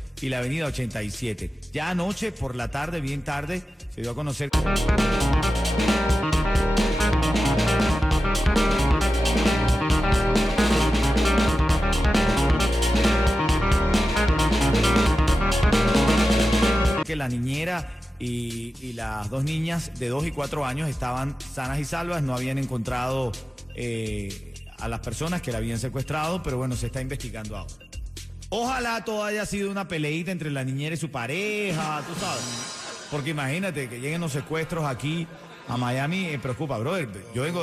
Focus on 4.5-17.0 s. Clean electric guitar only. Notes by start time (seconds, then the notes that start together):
4.53 D#3
4.66 G3
4.88 G#3
4.98 G3
5.21 C#3
5.33 D#3
5.43 G3
5.88 G3
6.23 D#3
6.32 D#3
6.45 G3
7.00 G#3
7.13 D#3
7.22 D#3
7.44 C#3
7.67 G3
7.89 D#3
8.02 D#3
8.12 D#3
8.24 G3
8.47 G#3
8.56 G3
8.79 C#3
8.92 D#3
9.01 G3
9.46 G3
9.81 D#3
9.91 D#3
10.03 G3
10.58 G#3
10.70 D#3
10.80 D#3
11.02 C#3
11.25 G3
11.47 D#3
11.60 D#3
11.70 D#3
11.82 G3
12.05 G#3
12.15 G3
12.37 C#3
12.50 D#3
12.59 G3
13.04 G3
13.39 D#3
13.49 D#3
13.62 G3
14.16 G#3
14.29 D#3
14.38 D#3
14.61 C#3
14.83 G3
15.06 D#3
15.18 D#3
15.28 D#3
15.41 G3
15.63 G#3
15.73 G3
15.95 C#3
16.08 D#3
16.17 G3
16.62 G3
16.97 D#3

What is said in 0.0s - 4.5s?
y la avenida 87. Ya anoche, por la tarde, bien tarde, se dio a conocer